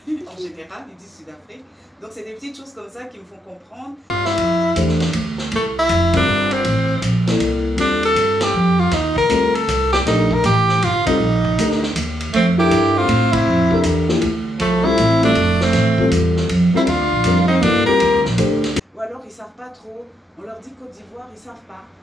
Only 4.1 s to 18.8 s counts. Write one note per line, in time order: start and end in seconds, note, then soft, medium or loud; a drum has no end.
4.10 4.37 G2 medium
4.10 4.27 F4 medium
4.25 4.76 E4 medium
4.25 snare soft
4.37 4.75 F2 medium
4.37 ride medium
4.75 5.13 E2 medium
4.75 4.98 A3 medium
4.75 4.99 D4 soft
4.75 4.99 G4 soft
4.75 4.99 C5 medium
4.75 hi-hat pedal soft
4.75 ride medium
4.88 snare soft
5.00 snare soft
5.00 ride soft
5.13 5.50 D2 medium
5.13 ride medium
5.38 snare soft
5.52 5.89 C2 medium
5.52 ride soft
5.56 5.66 A3 medium
5.79 6.13 E4 medium
5.89 6.26 F1 medium
5.89 hi-hat pedal medium
5.89 ride medium
6.13 6.63 G3 medium
6.13 6.62 C4 medium
6.13 6.54 D4 medium
6.13 6.63 F4 medium
6.13 6.63 A#4 medium
6.13 kick medium
6.13 ride medium
6.27 6.64 G1 medium
6.51 7.03 C4 medium
6.51 ride soft
6.65 7.01 A1 medium
6.65 ride medium
7.01 7.38 A#1 medium
7.01 hi-hat pedal soft
7.01 ride medium
7.27 7.76 A#3 medium
7.27 7.76 E4 medium
7.27 7.76 A4 medium
7.27 7.76 D5 medium
7.27 snare soft
7.27 ride soft
7.39 7.76 C2 medium
7.39 ride medium
7.76 8.14 D#2 medium
7.76 8.84 G3 medium
7.76 8.84 C4 soft
7.76 8.03 D4 medium
7.76 8.84 F4 soft
7.76 8.84 A4 medium
7.76 ride medium
8.03 8.45 A4 medium
8.03 ride soft
8.15 8.52 G2 medium
8.15 hi-hat pedal medium
8.15 ride medium
8.41 8.81 G4 medium
8.41 snare medium
8.41 ride medium
8.53 8.90 F2 medium
8.79 8.95 F4 medium
8.91 9.28 D#2 medium
8.91 9.17 D#4 medium
8.91 snare soft
8.91 ride medium
9.16 9.57 A#4 medium
9.16 kick soft
9.29 9.67 D2 medium
9.29 9.52 G3 medium
9.29 9.52 C4 medium
9.29 9.52 F4 medium
9.29 9.52 A4 medium
9.29 hi-hat pedal medium
9.29 ride medium
9.55 9.92 A4 medium
9.55 ride soft
9.68 10.04 C2 medium
9.68 hi-hat pedal medium
9.68 ride medium
9.93 9.98 G4 medium
9.93 snare medium
10.05 10.42 A#1 medium
10.05 10.28 A3 medium
10.05 10.28 D4 medium
10.05 10.35 D#4 medium
10.05 10.28 G4 medium
10.05 10.28 A#4 medium
10.05 snare soft
10.05 ride medium
10.31 10.45 A#4 medium
10.31 kick soft
10.44 10.80 A1 medium
10.44 10.85 G4 medium
10.44 hi-hat pedal soft
10.44 ride soft
10.69 snare soft
10.82 11.18 G1 medium
10.82 11.06 F4 medium
10.82 ride medium
11.06 11.18 G3 medium
11.06 11.18 C4 medium
11.06 11.91 D#4 medium
11.06 11.18 F4 medium
11.06 11.18 A4 medium
11.06 kick medium
11.06 ride medium
11.19 11.56 A#1 medium
11.45 kick soft
11.58 11.94 D2 medium
11.58 11.80 A3 medium
11.58 11.80 D4 medium
11.58 11.80 G4 soft
11.58 11.81 A#4 medium
11.58 hi-hat pedal medium
11.58 ride medium
11.71 snare soft
11.83 snare soft
11.96 12.32 D#2 medium
11.96 hi-hat pedal medium
11.96 ride medium
12.21 ride soft
12.33 12.70 F2 medium
12.33 12.44 A3 medium
12.33 12.46 C4 medium
12.33 ride medium
12.57 13.06 D4 medium
12.57 12.98 E4 medium
12.57 13.06 G4 medium
12.57 12.99 G4 medium
12.57 13.06 A4 medium
12.57 13.06 A#4 medium
12.70 13.07 G2 medium
12.70 hi-hat pedal soft
12.70 ride medium
12.97 13.31 C4 medium
12.97 13.33 F4 medium
13.08 13.45 A2 medium
13.08 ride medium
13.31 13.83 C4 medium
13.31 13.83 E4 medium
13.31 kick medium
13.31 ride medium
13.46 13.83 F2 medium
13.70 14.06 D4 medium
13.70 14.06 G4 medium
13.70 14.06 A4 medium
13.70 14.06 A#4 medium
13.70 kick soft
13.83 14.21 E2 medium
13.83 hi-hat pedal soft
13.83 ride medium
14.08 14.20 F3 medium
14.08 14.20 A#3 medium
14.08 14.21 E4 medium
14.08 14.21 G4 medium
14.08 snare soft
14.22 14.59 D2 medium
14.22 ride medium
14.59 14.97 C2 medium
14.59 14.86 F3 medium
14.59 14.86 A3 medium
14.59 ride medium
14.84 14.96 G3 medium
14.84 15.22 C4 medium
14.84 14.96 C4 medium
14.84 15.23 E4 medium
14.84 14.96 F4 medium
14.84 14.96 A4 medium
14.98 15.35 A1 medium
14.98 hi-hat pedal soft
14.98 ride medium
15.22 15.34 G3 medium
15.22 15.61 A3 medium
15.22 15.34 C4 medium
15.22 15.65 D4 medium
15.22 15.34 F4 medium
15.22 15.34 A4 medium
15.22 ride soft
15.35 15.73 F1 medium
15.35 ride medium
15.61 16.12 A3 medium
15.61 16.13 C4 medium
15.61 snare soft
15.73 16.10 A1 medium
15.73 snare soft
15.73 ride medium
15.98 16.47 G3 medium
15.98 16.47 C4 medium
15.98 16.47 F4 medium
15.98 16.47 A4 medium
15.98 kick soft
16.11 16.48 E2 medium
16.11 hi-hat pedal soft
16.11 ride medium
16.36 snare soft
16.49 16.72 F2 medium
16.49 ride medium
16.73 16.85 G3 medium
16.73 16.86 C4 medium
16.73 16.81 C4 medium
16.73 16.82 E4 medium
16.73 16.86 F4 medium
16.73 16.86 A#4 medium
16.73 muted upright bass stroke soft
16.85 17.00 D#2 medium
16.85 17.45 D4 medium
16.85 17.47 F4 medium
16.85 ride medium
17.00 17.11 D2 soft
17.12 17.24 A#1 medium
17.24 17.61 F2 medium
17.24 17.47 G3 medium
17.24 17.47 C4 medium
17.24 17.48 F4 soft
17.24 17.48 A#4 medium
17.24 hi-hat pedal soft
17.24 ride medium
17.48 17.62 C4 medium
17.48 17.63 D#4 medium
17.60 17.86 G2 medium
17.60 17.84 F#3 medium
17.60 17.86 A#3 medium
17.60 17.85 B3 medium
17.60 17.85 D4 medium
17.60 17.85 E4 soft
17.60 17.85 A4 medium
17.60 ride medium
17.86 18.20 G3 medium
17.86 18.20 C4 soft
17.86 18.20 F4 medium
17.86 18.22 G4 medium
17.86 18.22 A#4 medium
17.86 18.20 A#4 medium
17.86 muted upright bass stroke soft
18.00 18.14 D#2 medium
18.00 ride medium
18.14 18.25 D2 medium
18.25 18.37 A#1 medium
18.25 snare soft
18.37 18.75 D2 medium
18.37 18.60 A3 medium
18.37 18.60 D4 medium
18.37 18.61 G4 medium
18.37 18.61 C5 medium
18.37 hi-hat pedal soft
18.37 ride medium
18.64 snare soft
18.64 ride soft
18.76 18.80 G3 medium
18.76 18.80 C4 medium
18.76 18.80 F4 medium
18.76 18.80 A#4 medium
18.76 hi-hat pedal medium
18.76 ride medium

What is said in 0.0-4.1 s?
en général, ils disent Sud-Afrique. Donc, c'est des petites choses comme ça qui me font comprendre.